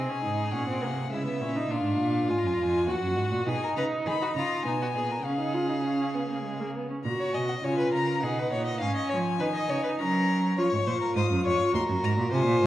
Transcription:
Already playing: viola C4, violin G#4 G#5
0.09 viola C#4
0.23 cello G#2, viola D#4
0.53 cello A#2, viola C#4, violin F#5
0.68 viola C4
0.83 cello C3, viola A#3
1.12 cello C#3, viola G#3, violin E4 E5
1.26 viola B3
1.41 cello A#2, viola C#4
1.56 viola D#4
1.69 cello A#2, viola D4, violin F4 F5
1.84 cello G#2
1.99 cello A#2
2.29 cello G#2, viola F4, violin G#5
2.38 violin A#5
2.44 cello F#2, violin G#5
2.54 violin A#5
2.58 cello F2
2.63 violin G#5
2.87 cello D#2, viola F#4, violin F#4 F#5
3.02 cello F#2
3.17 cello G#2
3.31 cello A#2
3.46 cello B2, viola D#4, violin G#4 G#5
3.63 violin A#4
3.76 cello C#3, violin B4 A#5
4.06 cello D#3, violin G#4 B5
4.21 violin F#4
4.35 cello C#3, violin F4 A#5
4.64 cello B2, viola B3, violin D#4 G#5
4.81 violin F#4
4.94 cello A#2, violin G#4
5.11 violin A#4
5.24 cello C#3, viola C#4, violin G#4 F5
5.39 viola D#4
5.54 viola F4
5.69 viola D#4
5.84 viola C#4
6.14 viola B3
6.29 viola A#3
6.45 viola G#3
6.60 viola A#3
6.75 viola B3
6.90 viola C#4
7.04 cello A#2, viola F#4, violin A#5
7.20 violin C#5
7.33 cello B2, violin D#5 G#5
7.48 violin F#5
7.64 cello C#3, viola F4, violin C#5 G#5
7.78 violin B4
7.92 cello C#3, violin A#4 A#5
8.22 cello B2, viola D#4, violin G#4 F#5
8.39 violin B4
8.52 cello A#2, violin C#5
8.66 violin D#5
8.80 cello G#2, viola C#4, violin F5 G#5
8.96 violin D#5
9.10 cello F3, violin C#5
9.40 cello D#3, viola D#4, violin B4
9.54 violin D#5
9.69 cello C#3, violin C#5
9.83 violin B4
9.99 cello F#3, viola C#4, violin A#4 A#5
10.57 cello F3, viola F4, violin C#5 C#6
10.73 cello G#2
10.87 cello A#2, viola F4, violin C5
11.01 violin A#4
11.16 cello G#2, violin C5 D#6
11.31 cello F#2
11.45 cello F2, violin C#5 C#6
11.73 cello D#2, viola F#4, violin A#4 C6
11.89 cello F#2
12.03 cello G#2, violin A#5
12.18 cello A#2
12.31 cello C3, viola F4, violin C5 G#5
12.46 cello A#2
12.62 cello G#2

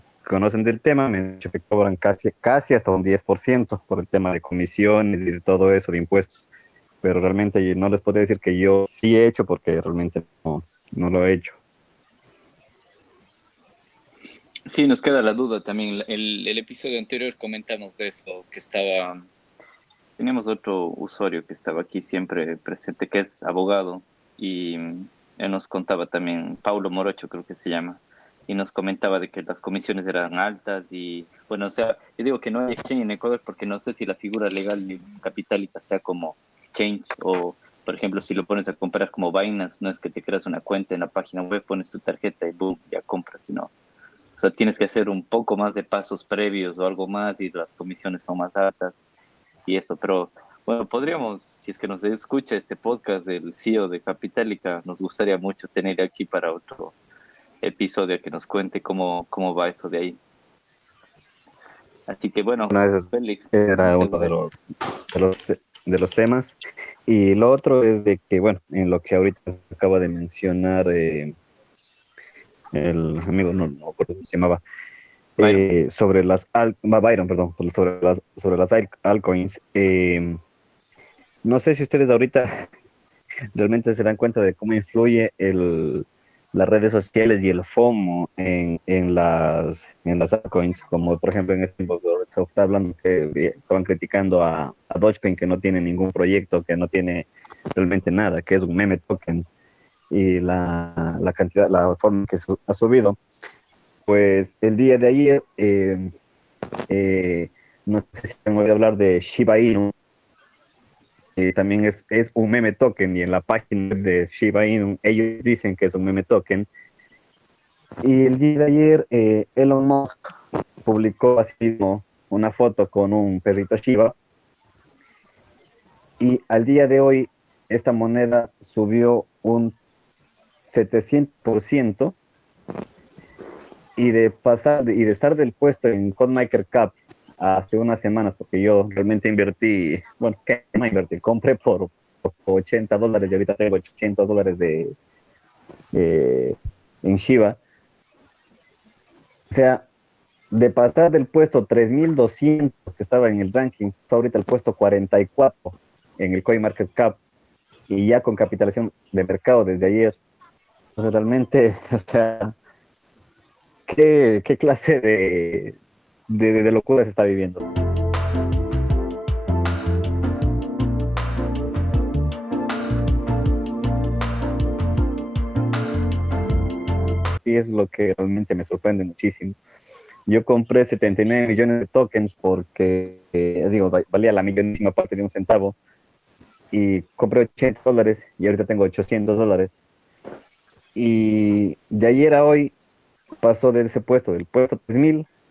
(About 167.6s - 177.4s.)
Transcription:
Already playing: synth keys G3 C4 E4 F4 A4, string machine A4 E5 C6
167.75 fingered electric bass F1, synth keys G3 C4 E4 F4 A4, closed hi-hat
167.96 closed hi-hat
168.14 clap, closed hi-hat
168.33 synth keys G3 C4 E4 F4 A4, closed hi-hat
168.52 kick, closed hi-hat
168.73 fingered electric bass C2, closed hi-hat
168.89 synth keys G3 C4 E4 F4 A4, kick, closed hi-hat
169.11 closed hi-hat
169.28 kick, closed hi-hat
169.47 fingered electric bass F2, synth keys G3 C4 E4 F4 A4, closed hi-hat
169.66 clap, closed hi-hat
169.86 fingered electric bass F2, closed hi-hat
170.04 fingered electric bass F1, closed hi-hat
170.23 synth keys A#3 C4 D4 F4 A4, closed hi-hat
170.42 fingered electric bass A#1, string machine A#3 D5 A5 C6, kick, closed hi-hat
170.62 closed hi-hat
170.79 fingered electric bass A#1, synth keys A#3 C4 D4 F4 A4, closed hi-hat
171.00 closed hi-hat
171.18 clap, closed hi-hat
171.37 synth keys A#3 C4 D4 F4 A4, closed hi-hat
171.56 closed hi-hat
171.76 fingered electric bass F1, closed hi-hat
171.93 synth keys A#3 C4 D4 F4 A4, kick, closed hi-hat
172.14 fingered electric bass D2, closed hi-hat
172.32 closed hi-hat
172.51 synth keys A#3 C4 D4 F4 A4, closed hi-hat
172.70 clap, closed hi-hat
172.90 fingered electric bass A#1, closed hi-hat
173.08 kick, closed hi-hat
173.27 fingered electric bass A#1, synth keys A#3 C4 D4 F4 A4, closed hi-hat
173.46 kick, closed hi-hat
173.66 closed hi-hat
173.82 fingered electric bass A#1, synth keys A#3 C4 D4 F4 A4, closed hi-hat
174.04 closed hi-hat
174.22 clap, closed hi-hat
174.41 synth keys A#3 C4 D4 F4 A4, closed hi-hat
174.60 kick, closed hi-hat
174.80 fingered electric bass F1, closed hi-hat
174.97 synth keys A#3 C4 D4 F4 A4, kick, closed hi-hat
175.18 closed hi-hat
175.35 kick, closed hi-hat
175.55 fingered electric bass A#2, synth keys A#3 C4 D4 F4 A4, closed hi-hat
175.74 clap, closed hi-hat
175.94 fingered electric bass F1, closed hi-hat
176.11 string machine A4 E5, closed hi-hat
176.31 synth keys G3 C4 E4 F4 A4, closed hi-hat
176.49 fingered electric bass F1, kick, closed hi-hat
176.70 closed hi-hat
176.86 fingered electric bass F1, synth keys G3 C4 E4 F4 A4, closed hi-hat
177.08 closed hi-hat
177.26 clap, closed hi-hat

